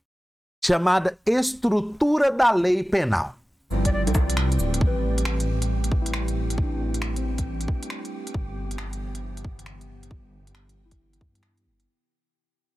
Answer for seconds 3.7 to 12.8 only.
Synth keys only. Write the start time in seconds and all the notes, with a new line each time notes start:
Already playing: F4 B4 D5
3.98 D5
4.87 B4
6.02 E4
6.62 D4
7.17 C4
7.22 E4
10.85 E4
11.31 B3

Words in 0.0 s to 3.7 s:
Chamada estrutura da lei penal.